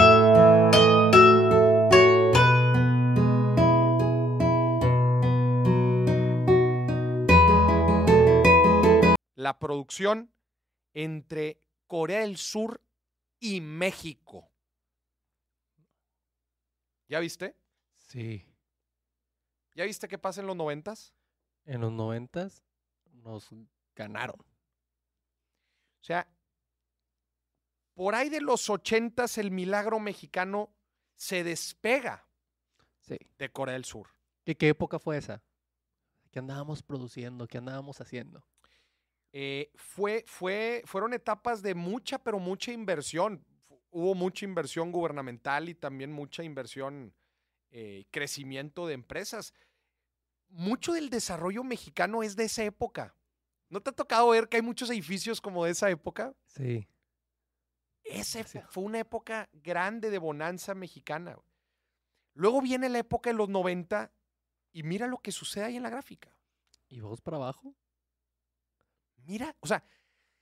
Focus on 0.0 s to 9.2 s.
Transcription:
0, 0, Header, 1, 3, 480
1, 0, Start_track
1, 0, Key_signature, 4, "major"
1, 0, Tempo, 776197
1, 939, Tempo, 824176
1, 1420, Time_signature, 12, 3, 24, 8
1, 4299, Tempo, 771208
1, 5462, End_track
2, 0, Start_track
2, 0, Title_t, "Mandolin"
2, 0, Program_c, 0, 25
2, 0, Note_on_c, 0, 76, 80
2, 422, Note_off_c, 0, 76, 0
2, 450, Note_on_c, 0, 75, 92
2, 677, Note_off_c, 0, 75, 0
2, 697, Note_on_c, 0, 76, 70
2, 1153, Note_off_c, 0, 76, 0
2, 1175, Note_on_c, 0, 73, 72
2, 1402, Note_off_c, 0, 73, 0
2, 1422, Note_on_c, 0, 71, 66
2, 4044, Note_off_c, 0, 71, 0
2, 5462, End_track
3, 0, Start_track
3, 0, Title_t, "Nylon-string guitar"
3, 0, Program_c, 1, 24
3, 0, Note_on_c, 1, 45, 60
3, 0, Note_on_c, 1, 66, 62
3, 119, Note_off_c, 1, 66, 0
3, 215, Note_on_c, 1, 52, 47
3, 456, Note_on_c, 1, 57, 47
3, 601, Note_off_c, 1, 52, 0
3, 697, Note_on_c, 1, 66, 46
3, 842, Note_off_c, 1, 57, 0
3, 934, Note_on_c, 1, 69, 49
3, 1080, Note_off_c, 1, 66, 0
3, 1165, Note_on_c, 1, 66, 44
3, 1319, Note_off_c, 1, 69, 0
3, 1398, Note_off_c, 1, 45, 0
3, 1411, Note_on_c, 1, 47, 58
3, 1415, Note_off_c, 1, 66, 0
3, 1651, Note_on_c, 1, 59, 40
3, 1895, Note_on_c, 1, 56, 42
3, 2037, Note_off_c, 1, 59, 0
3, 2135, Note_on_c, 1, 64, 48
3, 2281, Note_off_c, 1, 56, 0
3, 2381, Note_on_c, 1, 68, 40
3, 2524, Note_off_c, 1, 64, 0
3, 2618, Note_on_c, 1, 64, 42
3, 2766, Note_off_c, 1, 68, 0
3, 2833, Note_off_c, 1, 47, 0
3, 2857, Note_on_c, 1, 47, 55
3, 2859, Note_off_c, 1, 64, 0
3, 3097, Note_on_c, 1, 59, 40
3, 3345, Note_on_c, 1, 54, 37
3, 3484, Note_off_c, 1, 59, 0
3, 3590, Note_on_c, 1, 63, 50
3, 3729, Note_off_c, 1, 54, 0
3, 3826, Note_on_c, 1, 66, 36
3, 3974, Note_off_c, 1, 63, 0
3, 4063, Note_on_c, 1, 63, 39
3, 4209, Note_off_c, 1, 66, 0
3, 4275, Note_off_c, 1, 47, 0
3, 4297, Note_on_c, 1, 40, 54
3, 4298, Note_off_c, 1, 63, 0
3, 4299, Note_on_c, 1, 71, 83
3, 4417, Note_on_c, 1, 56, 41
3, 4545, Note_on_c, 1, 64, 40
3, 4616, Note_off_c, 1, 56, 0
3, 4667, Note_on_c, 1, 56, 35
3, 4741, Note_off_c, 1, 64, 0
3, 4769, Note_off_c, 1, 71, 0
3, 4785, Note_on_c, 1, 47, 43
3, 4788, Note_on_c, 1, 69, 71
3, 4862, Note_off_c, 1, 56, 0
3, 4908, Note_on_c, 1, 64, 42
3, 4980, Note_off_c, 1, 47, 0
3, 5017, Note_off_c, 1, 69, 0
3, 5019, Note_on_c, 1, 71, 79
3, 5141, Note_on_c, 1, 56, 43
3, 5250, Note_off_c, 1, 71, 0
3, 5255, Note_off_c, 1, 64, 0
3, 5260, Note_on_c, 1, 69, 66
3, 5262, Note_on_c, 1, 64, 41
3, 5332, Note_off_c, 1, 56, 0
3, 5377, Note_on_c, 1, 56, 42
3, 5378, Note_off_c, 1, 69, 0
3, 5381, Note_on_c, 1, 71, 67
3, 5451, Note_off_c, 1, 64, 0
3, 5462, Note_off_c, 1, 40, 0
3, 5462, Note_off_c, 1, 56, 0
3, 5462, Note_off_c, 1, 71, 0
3, 5462, End_track
0, 0, End_of_file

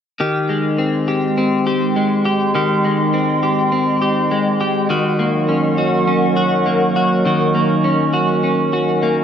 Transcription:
0, 0, Header, 1, 3, 480
1, 0, Start_track
1, 0, Key_signature, -4, "major"
1, 0, Tempo, 588235
1, 159, Time_signature, 4, 2, 24, 8
1, 7536, End_track
2, 0, Start_track
2, 0, Title_t, "Ambient pad"
2, 0, Program_c, 0, 92
2, 159, Note_on_c, 0, 75, 68
2, 160, Note_on_c, 0, 56, 77
2, 160, Note_on_c, 0, 79, 69
2, 160, Note_on_c, 0, 84, 85
2, 3967, Note_off_c, 0, 56, 0
2, 3967, Note_off_c, 0, 79, 0
2, 3967, Note_off_c, 0, 84, 0
2, 4001, Note_on_c, 0, 85, 84
2, 4004, Note_on_c, 0, 78, 72
2, 4005, Note_on_c, 0, 54, 80
2, 4005, Note_on_c, 0, 70, 70
2, 5902, Note_off_c, 0, 78, 0
2, 5921, Note_on_c, 0, 80, 70
2, 7536, Note_off_c, 0, 54, 0
2, 7536, Note_off_c, 0, 70, 0
2, 7536, Note_off_c, 0, 75, 0
2, 7536, Note_off_c, 0, 80, 0
2, 7536, Note_off_c, 0, 85, 0
2, 7536, End_track
3, 0, Start_track
3, 0, Title_t, "Clean electric guitar"
3, 0, Program_c, 1, 27
3, 163, Note_on_c, 1, 51, 64
3, 167, Note_on_c, 1, 67, 52
3, 401, Note_on_c, 1, 56, 43
3, 640, Note_on_c, 1, 60, 47
3, 871, Note_off_c, 1, 67, 0
3, 881, Note_on_c, 1, 67, 52
3, 1113, Note_off_c, 1, 60, 0
3, 1123, Note_on_c, 1, 60, 53
3, 1350, Note_off_c, 1, 67, 0
3, 1359, Note_on_c, 1, 67, 49
3, 1592, Note_off_c, 1, 56, 0
3, 1602, Note_on_c, 1, 56, 44
3, 1830, Note_off_c, 1, 67, 0
3, 1839, Note_on_c, 1, 67, 56
3, 2073, Note_off_c, 1, 67, 0
3, 2075, Note_off_c, 1, 51, 0
3, 2079, Note_on_c, 1, 51, 65
3, 2083, Note_on_c, 1, 67, 58
3, 2312, Note_off_c, 1, 56, 0
3, 2322, Note_on_c, 1, 56, 41
3, 2550, Note_off_c, 1, 60, 0
3, 2560, Note_on_c, 1, 60, 49
3, 2789, Note_off_c, 1, 67, 0
3, 2799, Note_on_c, 1, 67, 52
3, 3025, Note_off_c, 1, 60, 0
3, 3035, Note_on_c, 1, 60, 50
3, 3268, Note_off_c, 1, 67, 0
3, 3277, Note_on_c, 1, 67, 49
3, 3511, Note_off_c, 1, 56, 0
3, 3521, Note_on_c, 1, 56, 50
3, 3749, Note_off_c, 1, 67, 0
3, 3759, Note_on_c, 1, 67, 57
3, 3993, Note_off_c, 1, 51, 0
3, 3996, Note_off_c, 1, 67, 0
3, 3996, Note_on_c, 1, 51, 68
3, 4000, Note_on_c, 1, 66, 61
3, 4045, Note_off_c, 1, 60, 0
3, 4048, Note_off_c, 1, 56, 0
3, 4237, Note_on_c, 1, 58, 47
3, 4476, Note_on_c, 1, 61, 45
3, 4707, Note_off_c, 1, 66, 0
3, 4717, Note_on_c, 1, 66, 53
3, 4948, Note_off_c, 1, 61, 0
3, 4958, Note_on_c, 1, 61, 54
3, 5184, Note_off_c, 1, 66, 0
3, 5194, Note_on_c, 1, 66, 50
3, 5424, Note_off_c, 1, 58, 0
3, 5434, Note_on_c, 1, 58, 45
3, 5671, Note_off_c, 1, 66, 0
3, 5681, Note_on_c, 1, 66, 56
3, 5915, Note_off_c, 1, 66, 0
3, 5917, Note_off_c, 1, 51, 0
3, 5920, Note_on_c, 1, 51, 68
3, 5929, Note_on_c, 1, 66, 47
3, 6148, Note_off_c, 1, 58, 0
3, 6158, Note_on_c, 1, 58, 41
3, 6390, Note_off_c, 1, 61, 0
3, 6399, Note_on_c, 1, 61, 47
3, 6628, Note_off_c, 1, 66, 0
3, 6638, Note_on_c, 1, 66, 55
3, 6873, Note_off_c, 1, 61, 0
3, 6883, Note_on_c, 1, 61, 48
3, 7115, Note_off_c, 1, 66, 0
3, 7125, Note_on_c, 1, 66, 52
3, 7356, Note_off_c, 1, 58, 0
3, 7365, Note_on_c, 1, 58, 47
3, 7536, Note_off_c, 1, 51, 0
3, 7536, Note_off_c, 1, 58, 0
3, 7536, Note_off_c, 1, 61, 0
3, 7536, Note_off_c, 1, 66, 0
3, 7536, End_track
0, 0, End_of_file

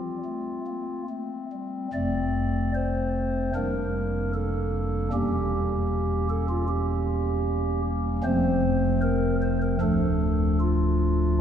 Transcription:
0, 0, Header, 1, 2, 480
1, 0, Start_track
1, 0, Key_signature, -1, "major"
1, 0, Tempo, 835655
1, 1108, Time_signature, 4, 2, 24, 8
1, 1576, Tempo, 792602
1, 3496, Tempo, 780234
1, 5896, Tempo, 806452
1, 6845, End_track
2, 0, Start_track
2, 0, Title_t, "Pipe organ"
2, 0, Program_c, 0, 19
2, 0, Note_on_c, 0, 55, 53
2, 0, Note_on_c, 0, 60, 41
2, 0, Note_on_c, 0, 65, 62
2, 99, Note_off_c, 0, 55, 0
2, 141, Note_on_c, 0, 57, 53
2, 346, Note_off_c, 0, 57, 0
2, 382, Note_on_c, 0, 58, 54
2, 588, Note_off_c, 0, 58, 0
2, 599, Note_off_c, 0, 65, 0
2, 628, Note_on_c, 0, 57, 49
2, 834, Note_off_c, 0, 57, 0
2, 874, Note_on_c, 0, 55, 54
2, 1075, Note_off_c, 0, 55, 0
2, 1083, Note_off_c, 0, 60, 0
2, 1110, Note_on_c, 0, 41, 61
2, 1111, Note_on_c, 0, 29, 62
2, 1111, Note_on_c, 0, 60, 51
2, 1111, Note_on_c, 0, 74, 114
2, 1112, Note_on_c, 0, 57, 53
2, 1562, Note_off_c, 0, 74, 0
2, 1576, Note_on_c, 0, 72, 88
2, 2036, Note_off_c, 0, 29, 0
2, 2036, Note_off_c, 0, 41, 0
2, 2036, Note_off_c, 0, 60, 0
2, 2037, Note_off_c, 0, 57, 0
2, 2045, Note_off_c, 0, 72, 0
2, 2065, Note_on_c, 0, 62, 47
2, 2065, Note_on_c, 0, 70, 90
2, 2066, Note_on_c, 0, 41, 61
2, 2067, Note_on_c, 0, 55, 47
2, 2068, Note_on_c, 0, 58, 46
2, 2069, Note_on_c, 0, 29, 61
2, 2530, Note_off_c, 0, 70, 0
2, 2544, Note_on_c, 0, 69, 93
2, 2996, Note_off_c, 0, 62, 0
2, 2997, Note_off_c, 0, 41, 0
2, 2997, Note_off_c, 0, 55, 0
2, 2997, Note_off_c, 0, 58, 0
2, 2998, Note_off_c, 0, 29, 0
2, 3004, Note_off_c, 0, 69, 0
2, 3019, Note_on_c, 0, 58, 53
2, 3021, Note_on_c, 0, 40, 64
2, 3021, Note_on_c, 0, 61, 55
2, 3021, Note_on_c, 0, 67, 105
2, 3022, Note_on_c, 0, 28, 64
2, 3022, Note_on_c, 0, 55, 54
2, 3714, Note_off_c, 0, 67, 0
2, 3732, Note_on_c, 0, 69, 104
2, 3833, Note_off_c, 0, 69, 0
2, 3852, Note_on_c, 0, 65, 90
2, 3953, Note_off_c, 0, 65, 0
2, 3967, Note_on_c, 0, 67, 96
2, 4665, Note_off_c, 0, 67, 0
2, 4906, Note_off_c, 0, 58, 0
2, 4907, Note_off_c, 0, 40, 0
2, 4907, Note_off_c, 0, 61, 0
2, 4908, Note_off_c, 0, 28, 0
2, 4908, Note_off_c, 0, 55, 0
2, 4923, Note_on_c, 0, 57, 60
2, 4923, Note_on_c, 0, 60, 66
2, 4924, Note_on_c, 0, 53, 59
2, 4925, Note_on_c, 0, 29, 76
2, 4926, Note_on_c, 0, 41, 74
2, 4926, Note_on_c, 0, 72, 121
2, 5394, Note_off_c, 0, 72, 0
2, 5407, Note_on_c, 0, 70, 116
2, 5613, Note_off_c, 0, 70, 0
2, 5651, Note_on_c, 0, 72, 109
2, 5754, Note_off_c, 0, 72, 0
2, 5777, Note_on_c, 0, 70, 98
2, 5864, Note_off_c, 0, 57, 0
2, 5865, Note_off_c, 0, 53, 0
2, 5865, Note_off_c, 0, 60, 0
2, 5866, Note_off_c, 0, 29, 0
2, 5866, Note_off_c, 0, 41, 0
2, 5877, Note_off_c, 0, 70, 0
2, 5891, Note_on_c, 0, 57, 56
2, 5893, Note_on_c, 0, 26, 69
2, 5893, Note_on_c, 0, 38, 72
2, 5893, Note_on_c, 0, 53, 53
2, 5893, Note_on_c, 0, 69, 102
2, 5894, Note_on_c, 0, 62, 59
2, 6353, Note_off_c, 0, 69, 0
2, 6366, Note_on_c, 0, 65, 97
2, 6828, Note_off_c, 0, 57, 0
2, 6829, Note_off_c, 0, 26, 0
2, 6829, Note_off_c, 0, 38, 0
2, 6829, Note_off_c, 0, 53, 0
2, 6829, Note_off_c, 0, 62, 0
2, 6838, Note_off_c, 0, 65, 0
2, 6845, End_track
0, 0, End_of_file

